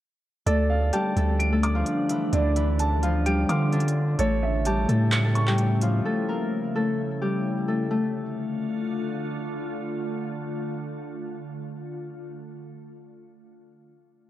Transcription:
0.47 0.91 D2 loud
0.47 4.15 D3 medium
0.47 1.17 A3 medium
0.47 4.15 D4 medium
0.47 1.16 A4 loud
0.47 1.63 D5 medium
0.47 closed hi-hat medium
0.70 1.86 F5 medium
0.93 2.38 G3 medium
0.93 3.25 G4 medium
0.93 2.10 A5 medium
0.93 closed hi-hat medium
1.16 1.83 D2 loud
1.16 1.53 A3 medium
1.16 1.52 A4 medium
1.16 closed hi-hat medium
1.39 2.56 D7 medium
1.39 closed hi-hat medium
1.52 4.19 A3 medium
1.52 3.72 A4 medium
1.63 2.79 D6 medium
1.63 closed hi-hat medium
1.75 2.38 F3 medium
1.75 2.16 F4 medium
1.86 closed hi-hat medium
2.09 2.38 E3 medium
2.09 2.55 E4 medium
2.09 closed hi-hat medium
2.33 3.45 D2 loud
2.33 3.72 D3 medium
2.33 3.72 D4 medium
2.33 3.49 D5 medium
2.33 closed hi-hat medium
2.56 3.77 E3 medium
2.56 3.09 E4 medium
2.56 closed hi-hat medium
2.79 3.96 A5 medium
2.79 closed hi-hat medium
3.03 3.48 F3 medium
3.03 3.48 F4 medium
3.03 closed hi-hat medium
3.26 3.77 G3 medium
3.26 4.66 G4 medium
3.26 4.19 D7 medium
3.26 closed hi-hat medium
3.49 4.16 D3 medium
3.49 3.77 F3 medium
3.49 5.82 F4 medium
3.49 4.19 D6 medium
3.49 closed hi-hat medium
3.72 4.24 D3 medium
3.72 6.52 D4 medium
3.72 closed hi-hat soft
3.80 closed hi-hat medium
3.88 closed hi-hat medium
4.19 4.86 A1 loud
4.19 7.87 C#3 medium
4.19 4.89 A3 medium
4.19 7.87 E4 medium
4.19 4.88 A4 loud
4.19 5.35 C#5 medium
4.19 closed hi-hat medium
4.43 5.59 E5 medium
4.65 5.47 G3 medium
4.65 5.47 G4 medium
4.65 5.82 A5 medium
4.65 closed hi-hat medium
4.88 6.01 A2 loud
4.88 5.25 A3 medium
4.88 5.24 A4 medium
4.88 closed hi-hat medium
5.12 6.28 C#7 medium
5.12 clap loud
5.12 closed hi-hat medium
5.24 6.06 A3 medium
5.24 6.05 A4 medium
5.35 6.51 C#6 medium
5.35 closed hi-hat medium
5.47 7.21 G3 medium
5.47 7.21 G4 medium
5.47 clap medium
5.58 closed hi-hat medium
5.81 7.96 F3 medium
5.81 8.35 F4 medium
5.81 closed hi-hat medium
6.05 6.35 A3 medium
6.05 6.34 A4 medium
6.29 6.81 A#3 medium
6.29 6.81 A#4 medium
6.75 7.69 A3 medium
6.75 7.68 A4 medium
7.22 7.96 G3 medium
7.22 9.57 G4 medium
7.68 7.90 A3 medium
7.68 9.88 A4 medium
7.91 12.08 D3 medium
7.91 11.24 A3 medium
7.91 12.08 A3 medium
7.91 12.08 F4 medium

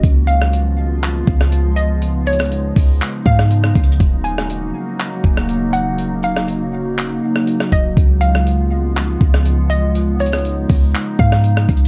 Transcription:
0.03 1.23 C#2 loud
0.03 11.87 C#3 medium
0.03 3.96 F3 medium
0.03 3.96 G#3 medium
0.03 3.96 B3 medium
0.03 2.00 F4 medium
0.03 kick loud
0.03 closed hi-hat medium
0.27 1.72 F5 medium
0.27 closed hi-hat medium
0.42 cross-stick medium
0.53 closed hi-hat medium
1.03 clap loud
1.03 closed hi-hat medium
1.27 2.72 C#2 loud
1.27 kick loud
1.41 cross-stick medium
1.52 closed hi-hat medium
1.76 2.00 D#5 medium
1.76 closed hi-hat medium
2.02 7.93 D#4 medium
2.02 closed hi-hat medium
2.27 3.22 C#5 medium
2.27 closed hi-hat medium
2.33 closed hi-hat medium
2.39 cross-stick loud
2.39 closed hi-hat soft
2.45 closed hi-hat soft
2.52 closed hi-hat medium
2.76 3.00 C#2 loud
2.76 kick loud
2.76 open hi-hat medium
3.01 clap loud
3.01 closed hi-hat medium
3.26 3.73 G#2 loud
3.26 3.96 F5 medium
3.26 kick loud
3.39 cross-stick medium
3.51 closed hi-hat medium
3.64 cross-stick loud
3.75 3.99 C#2 loud
3.75 kick medium
3.75 closed hi-hat medium
3.84 closed hi-hat medium
3.92 closed hi-hat medium
4.00 4.72 D#1 loud
4.00 7.93 F#3 medium
4.00 7.93 A#3 medium
4.00 7.93 F#4 medium
4.00 kick loud
4.00 closed hi-hat medium
4.24 5.69 G#5 medium
4.24 closed hi-hat medium
4.38 cross-stick medium
4.50 closed hi-hat medium
4.99 clap loud
4.99 closed hi-hat medium
5.24 7.18 D#1 loud
5.24 kick loud
5.37 cross-stick medium
5.49 closed hi-hat medium
5.73 5.97 F#5 medium
5.73 closed hi-hat medium
5.98 closed hi-hat medium
6.23 7.68 F5 medium
6.23 closed hi-hat medium
6.37 cross-stick medium
6.48 closed hi-hat medium
6.98 clap loud
6.98 closed hi-hat medium
7.36 cross-stick medium
7.47 closed hi-hat medium
7.60 cross-stick medium
7.72 7.96 D#1 loud
7.72 7.96 D#5 medium
7.72 kick medium
7.72 closed hi-hat medium
7.97 9.17 C#2 loud
7.97 11.87 F3 medium
7.97 11.87 G#3 medium
7.97 11.87 B3 medium
7.97 9.93 F4 medium
7.97 kick loud
7.97 closed hi-hat medium
8.21 9.66 F5 medium
8.21 closed hi-hat medium
8.35 cross-stick medium
8.47 closed hi-hat medium
8.96 clap loud
8.96 closed hi-hat medium
9.21 10.66 C#2 loud
9.21 kick loud
9.34 cross-stick medium
9.46 closed hi-hat medium
9.70 9.94 D#5 medium
9.70 closed hi-hat medium
9.95 11.87 D#4 medium
9.95 closed hi-hat medium
10.20 11.15 C#5 medium
10.20 closed hi-hat medium
10.26 closed hi-hat medium
10.32 cross-stick medium
10.32 closed hi-hat soft
10.39 closed hi-hat soft
10.45 closed hi-hat medium
10.69 10.93 C#2 loud
10.69 kick loud
10.69 open hi-hat medium
10.94 clap loud
10.94 closed hi-hat medium
11.19 11.67 G#2 loud
11.19 11.87 F5 medium
11.19 kick loud
11.32 cross-stick medium
11.44 closed hi-hat medium
11.57 cross-stick loud
11.69 11.87 C#2 loud
11.69 kick medium
11.69 closed hi-hat medium
11.77 closed hi-hat medium

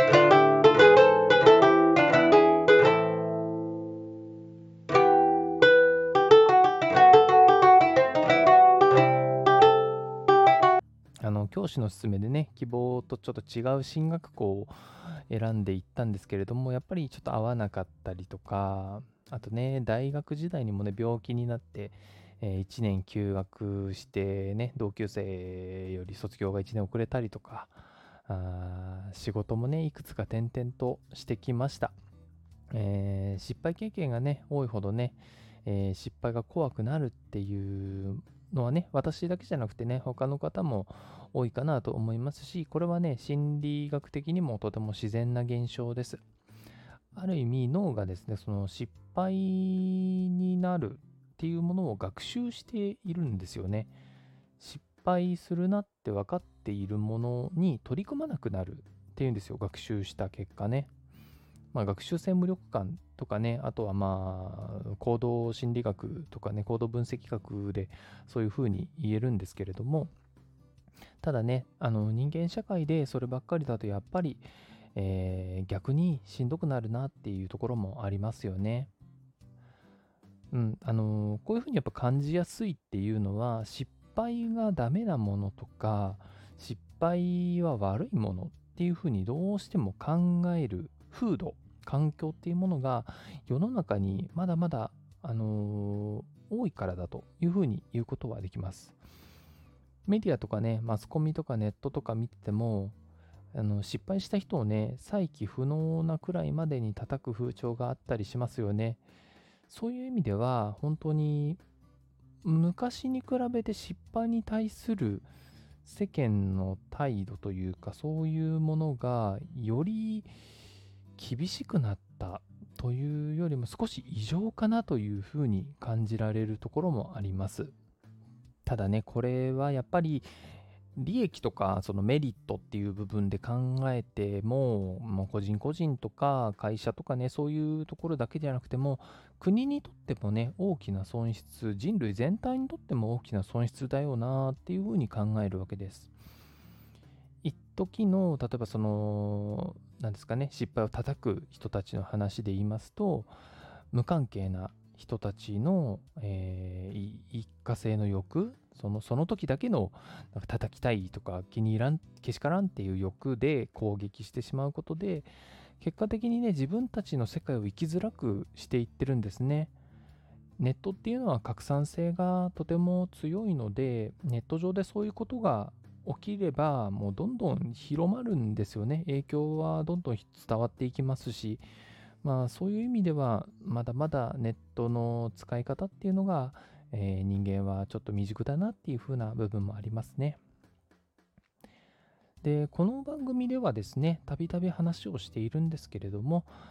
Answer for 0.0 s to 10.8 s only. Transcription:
0.00 0.14 C4 medium
0.00 0.13 E4 loud
0.07 0.75 A2 medium
0.07 0.76 D3 medium
0.12 0.77 B3 medium
0.12 0.30 D4 loud
0.12 0.31 F4 loud
0.31 0.62 E4 medium
0.31 0.63 G4 loud
0.64 0.80 F4 medium
0.64 0.79 A4 loud
0.74 1.41 G#2 medium
0.74 1.41 E3 medium
0.79 1.44 B3 medium
0.79 0.96 G#4 loud
0.79 0.96 B4 loud
0.97 1.29 A4 loud
0.97 1.29 C5 loud
1.30 1.46 G#4 medium
1.30 1.46 B4 loud
1.41 2.07 E2 medium
1.41 2.08 E3 medium
1.46 1.98 C4 medium
1.46 1.62 E4 medium
1.46 1.62 A4 loud
1.62 1.95 E4 medium
1.62 1.95 G4 loud
1.96 2.11 D4 medium
1.96 2.13 F4 loud
2.08 2.78 E2 medium
2.08 2.79 E3 medium
2.12 2.30 B3 medium
2.12 2.81 D4 medium
2.12 2.31 E4 loud
2.32 2.65 E4 medium
2.32 2.65 G#4 loud
2.68 2.84 G#4 medium
2.68 2.84 B4 loud
2.79 4.88 A2 medium
2.79 4.90 E3 medium
2.83 4.90 C4 medium
2.83 4.57 E4 medium
2.83 4.56 A4 medium
4.89 6.90 E2 medium
4.89 6.92 E3 medium
4.94 6.93 B3 medium
4.94 5.60 G4 loud
5.62 6.11 B4 loud
6.15 6.31 G4 medium
6.31 6.48 A4 loud
6.49 6.65 F#4 medium
6.64 6.81 G4 loud
6.82 6.96 E4 medium
6.90 8.22 F#2 medium
6.90 8.24 A3 medium
6.95 7.96 B3 medium
6.95 7.13 F#4 loud
7.13 7.30 A4 loud
7.29 7.46 F#4 medium
7.48 7.64 G4 loud
7.62 7.80 F#4 loud
7.81 7.97 E4 medium
7.96 8.13 C4 medium
8.15 8.29 D#4 medium
8.23 8.90 E2 medium
8.23 8.92 G3 medium
8.28 8.93 B3 medium
8.28 8.46 E4 loud
8.47 8.78 F#4 loud
8.81 8.97 G4 medium
8.91 10.79 C3 medium
8.91 10.79 G3 soft
8.95 10.79 C4 medium
8.95 9.45 E4 loud
9.46 9.61 G4 medium
9.62 10.25 A4 loud
10.28 10.45 G4 medium
10.47 10.62 E4 medium
10.62 10.78 F#4 medium

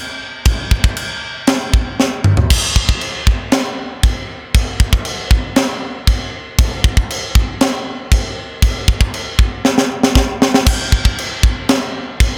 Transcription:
0.45 kick loud
0.45 crash medium
0.71 kick medium
0.84 kick medium
0.97 crash medium
1.47 snare loud
1.47 crash medium
1.74 kick medium
2.00 snare medium
2.24 mid tom loud
2.37 floor tom medium
2.50 kick loud
2.50 crash loud
2.50 china medium
2.76 kick medium
2.89 kick medium
3.01 china medium
3.27 kick medium
3.52 snare loud
3.52 china medium
4.03 kick medium
4.03 china medium
4.54 kick loud
4.54 china medium
4.80 kick medium
4.93 kick medium
5.05 china medium
5.31 kick medium
5.56 snare loud
5.56 china medium
6.07 kick medium
6.07 china medium
6.59 kick loud
6.59 china medium
6.84 kick medium
6.97 kick medium
7.10 china medium
7.35 kick medium
7.61 snare loud
7.61 china medium
8.12 kick medium
8.12 china medium
8.62 kick loud
8.62 china medium
8.88 kick medium
9.01 kick medium
9.14 china medium
9.39 kick medium
9.65 snare medium
9.78 snare medium
10.03 snare medium
10.15 kick medium
10.15 snare medium
10.42 snare loud
10.54 snare medium
10.67 kick loud
10.67 china medium
10.67 crash loud
10.92 kick medium
11.05 kick medium
11.18 china medium
11.43 kick medium
11.69 snare loud
11.69 china medium
12.20 kick medium
12.20 china medium

